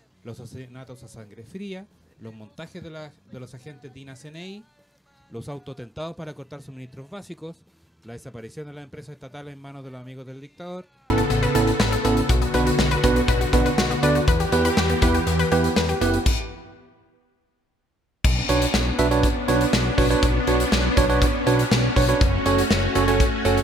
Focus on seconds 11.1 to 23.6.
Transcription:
Already playing: analog synth bass A1, string machine C#3 B3 A4, tine electric piano B3 C#4 E4 A4
11.18 synth arpeggio sound A4, closed hi-hat
11.30 analog synth bass A1, synth arpeggio sound B3, closed hi-hat
11.43 synth arpeggio sound B4, closed hi-hat
11.55 analog synth bass A1, tine electric piano B3 C#4 E4 A4, synth arpeggio sound A4, closed hi-hat
11.67 closed hi-hat
11.80 analog synth bass A1, synth arpeggio sound B4, snare
11.92 synth arpeggio sound A4, closed hi-hat
12.05 analog synth bass A1, synth arpeggio sound B3, tine electric piano B3 C#4 E4 A4, closed hi-hat
12.17 closed hi-hat
12.29 analog synth bass B1, string machine D3 F#4, synth arpeggio sound F#4, kick, closed hi-hat
12.42 synth arpeggio sound B3, closed hi-hat
12.54 analog synth bass B1, tine electric piano B3 D4 F#4 B4, synth arpeggio sound B4, closed hi-hat
12.66 synth arpeggio sound F#4, closed hi-hat
12.79 analog synth bass B1, synth arpeggio sound B3, snare
12.91 synth arpeggio sound B4, closed hi-hat
13.04 analog synth bass B1, tine electric piano B3 D4 F#4 B4, synth arpeggio sound F#4, kick, closed hi-hat
13.16 synth arpeggio sound B3, closed hi-hat
13.28 analog synth bass B1, synth arpeggio sound B4, kick, closed hi-hat
13.41 synth arpeggio sound F#4, closed hi-hat
13.53 analog synth bass B1, synth arpeggio sound B3, tine electric piano B3 D4 F#4 B4, kick, closed hi-hat
13.66 synth arpeggio sound B4, closed hi-hat
13.78 analog synth bass B1, synth arpeggio sound F#4, snare
13.90 synth arpeggio sound B3, closed hi-hat
14.03 analog synth bass D2, tine electric piano B3 D4 F#4 D5, synth arpeggio sound B4, closed hi-hat
14.15 synth arpeggio sound F#4, closed hi-hat
14.28 analog synth bass E2, string machine E3 G4, synth arpeggio sound B4, kick, closed hi-hat
14.40 synth arpeggio sound G4, closed hi-hat
14.52 analog synth bass E2, tine electric piano B3 E4 G4 B4, synth arpeggio sound B3, closed hi-hat
14.65 synth arpeggio sound B4, closed hi-hat
14.77 analog synth bass E2, synth arpeggio sound G4, snare
14.89 synth arpeggio sound B3, closed hi-hat
15.02 analog synth bass E2, tine electric piano B3 E4 G4 B4, synth arpeggio sound B4, kick, closed hi-hat
15.14 synth arpeggio sound G4, closed hi-hat
15.27 analog synth bass E2, synth arpeggio sound B3, closed hi-hat
15.39 synth arpeggio sound B4, closed hi-hat
15.52 analog synth bass E2, tine electric piano B3 E4 G4 B4, synth arpeggio sound G4, closed hi-hat
15.64 closed hi-hat
15.76 analog synth bass E2, synth arpeggio sound B4, snare
15.89 synth arpeggio sound G4, closed hi-hat
16.01 analog synth bass F#1, synth arpeggio sound B3, tine electric piano B3 E4 G4 B4, closed hi-hat
16.14 closed hi-hat
16.26 kick, crash
18.24 analog synth bass B1, string machine B3 C#4 D4, kick, crash
18.49 analog synth bass B1, tine electric piano D4 F#4 B4 C#5, closed hi-hat
18.62 closed hi-hat
18.74 analog synth bass B1, snare
18.99 analog synth bass B1, tine electric piano D4 F#4 B4 E5, closed hi-hat
19.11 tine electric piano D4 F#4 B4 C#5, closed hi-hat
19.23 kick, closed hi-hat
19.48 analog synth bass B1, tine electric piano D4 F#4 B4 C#5, closed hi-hat
19.61 closed hi-hat
19.73 analog synth bass B1, snare
19.98 analog synth bass B1, tine electric piano D4 F#4 B4 C#5, kick, open hi-hat
20.10 tine electric piano D4 F#4 B4 C#5, closed hi-hat
20.23 analog synth bass B1, kick, closed hi-hat
20.47 analog synth bass B1, tine electric piano D4 F#4 B4 C#5, closed hi-hat
20.60 closed hi-hat
20.72 analog synth bass B1, snare
20.97 analog synth bass B1, tine electric piano D4 F#4 B4 C#5, kick, closed hi-hat
21.10 tine electric piano D4 F#4 B4 C#5, closed hi-hat
21.22 kick, closed hi-hat
21.47 analog synth bass B1, tine electric piano D4 F#4 B4 C#5, closed hi-hat
21.59 closed hi-hat
21.72 analog synth bass B1, snare
21.96 analog synth bass B1, tine electric piano D4 F#4 B4 C#5, kick, open hi-hat
22.09 tine electric piano D4 F#4 B4 C#5, closed hi-hat
22.21 analog synth bass F#1, string machine A3 F#4, kick, closed hi-hat
22.46 analog synth bass F#1, tine electric piano C#4 F#4 A4 C#5, closed hi-hat
22.58 closed hi-hat
22.71 analog synth bass F#1, snare
22.95 analog synth bass F#1, tine electric piano C#4 F#4 A4 C#5, closed hi-hat
23.08 tine electric piano C#4 F#4 A4 C#5, closed hi-hat
23.20 kick, closed hi-hat
23.45 analog synth bass F#1, tine electric piano C#4 F#4 A4 C#5, closed hi-hat
23.58 closed hi-hat

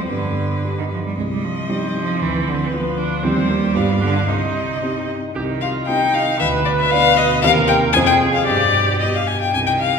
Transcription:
Already playing: grand piano F2 C4 F4 C5
0.09 grand piano G2, cello D3, viola B3, violin B4
0.64 grand piano B3 D4 G4
0.78 cello D#3
0.92 cello F3
1.06 cello G3
1.16 grand piano C2, cello G#3, violin D#5
1.32 cello G3
1.44 cello F3
1.69 cello G3, viola C4, grand piano C4 D#4 G4
1.96 cello F3
2.21 grand piano D2, cello E3, violin B4
2.48 cello D3
2.63 cello E3
2.72 cello F3, viola B3, grand piano B3 F4 B4
2.98 viola D4
3.23 grand piano D#2 C4 D#4 G4, cello G3, viola C4, violin C5
3.49 viola A#3
3.75 grand piano G2 B3 F4 G4, viola B3, violin F5
4.00 cello D3, viola D4
4.27 grand piano C2, cello C3, viola D#4, violin D#5
4.82 grand piano C4 D#4 G4
5.35 grand piano C2, cello D#3, viola G4
5.61 viola F4, violin F5
5.87 cello D#3, grand piano C4 D#4 G4, viola D#4, violin G5
6.14 violin F5
6.39 grand piano D2, cello B2, viola B4, violin E5
6.65 violin D5
6.79 violin E5
6.91 cello B2, grand piano B3 D4 D5, violin F5
7.17 violin D#5
7.42 grand piano D#2 C4 G4 C5, cello C3, viola A#4, violin F5
7.68 violin G5
7.93 grand piano F2 C4 F4 C5, cello C3, viola G#4, violin G#5
8.06 violin G5
8.33 violin F5
8.46 grand piano G2, cello B2, viola G4, violin D5
9.00 grand piano B3 D4 G4, violin D#5
9.15 violin F5
9.27 violin G#5
9.41 violin G5
9.54 grand piano C2, cello D#3, violin G#5
9.67 violin G5
9.80 violin F5

